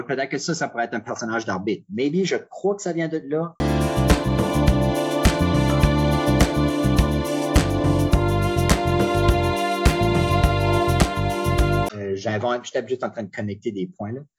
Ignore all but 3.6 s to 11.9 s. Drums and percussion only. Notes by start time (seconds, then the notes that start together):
3.68 shaker
3.81 open hi-hat, shaker
3.96 closed hi-hat, shaker
4.08 kick, snare, clap, closed hi-hat, high conga, shaker
4.24 shaker
4.38 open hi-hat, low conga, shaker
4.53 closed hi-hat, shaker
4.67 kick, closed hi-hat, muted conga, shaker
4.82 shaker
4.95 open hi-hat, shaker
5.11 closed hi-hat, shaker
5.23 kick, snare, clap, closed hi-hat, high conga, shaker
5.39 shaker
5.54 open hi-hat, high conga
5.68 closed hi-hat, shaker
5.81 kick, closed hi-hat, muted conga, shaker
5.98 shaker
6.11 open hi-hat, shaker
6.27 closed hi-hat, shaker
6.40 kick, snare, clap, closed hi-hat, high conga, shaker
6.54 shaker
6.68 open hi-hat, shaker
6.83 closed hi-hat, shaker
6.97 kick, closed hi-hat, muted conga, shaker
7.11 shaker
7.25 open hi-hat, shaker
7.42 closed hi-hat, shaker
7.54 kick, snare, clap, closed hi-hat, high conga, shaker
7.70 shaker
7.84 open hi-hat, high conga
7.99 closed hi-hat, shaker
8.12 kick, closed hi-hat, muted conga, shaker
8.28 shaker
8.42 open hi-hat, shaker
8.57 closed hi-hat, shaker
8.70 kick, snare, clap, closed hi-hat, high conga, shaker
8.87 shaker
8.99 open hi-hat, low conga, shaker
9.14 closed hi-hat, shaker
9.28 kick, closed hi-hat, muted conga, shaker
9.44 shaker
9.56 open hi-hat, shaker
9.71 closed hi-hat, shaker
9.86 kick, snare, clap, closed hi-hat, high conga, shaker
10.02 shaker
10.15 open hi-hat, high conga
10.29 closed hi-hat, shaker
10.43 kick, closed hi-hat, muted conga, shaker
10.60 shaker
10.73 open hi-hat, muted conga, shaker
10.88 closed hi-hat, shaker
11.01 kick, snare, clap, closed hi-hat, high conga, shaker
11.16 shaker
11.30 open hi-hat, shaker
11.44 closed hi-hat, shaker
11.58 kick, closed hi-hat, muted conga, shaker
11.72 shaker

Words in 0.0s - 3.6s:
Peut-être que ça, ça pourrait être un personnage d'arbitre. Maybe, je crois que ça vient de là.